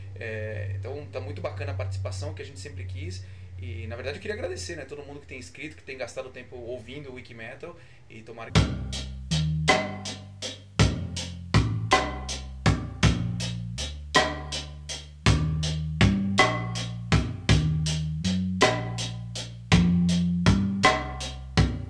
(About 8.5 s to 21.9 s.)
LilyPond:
<<
  \new Staff \with { instrumentName = "Fingered electric bass" } { \clef bass \time 6/8 \key ees \lydian \tempo 4. = 54 c,4 ees,8 g,,4. | f,,4 a,,8 c,4. | bes,,4 d,8 d,4. | ees,4 g,8 bes,,4. |
ees,4 ges,8 bes,,4. | f,4 g,8 c,4. | }
  \new DrumStaff \with { instrumentName = "Drums" } \drummode { \time 6/8 <hh bd>8 hh8 hh8 <hh ss>8 hh8 hh8 | <hh bd>8 hh8 <hh bd>8 <hh ss>8 hh8 <hh bd>8 | <hh bd>8 hh8 hh8 <hh ss>8 hh8 hh8 | <hh bd>8 hh8 <hh bd>8 <hh ss>8 hh8 <hh bd>8 |
<hh bd>8 hh8 hh8 <hh ss>8 hh8 hh8 | <hh bd>8 hh8 <hh bd>8 <hh ss>8 hh8 <hh bd>8 | }
>>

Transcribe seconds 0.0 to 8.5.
É, então tá muito bacana a participação que a gente sempre quis. E na verdade eu queria agradecer, né? Todo mundo que tem inscrito, que tem gastado tempo ouvindo o Wikimetal. E tomara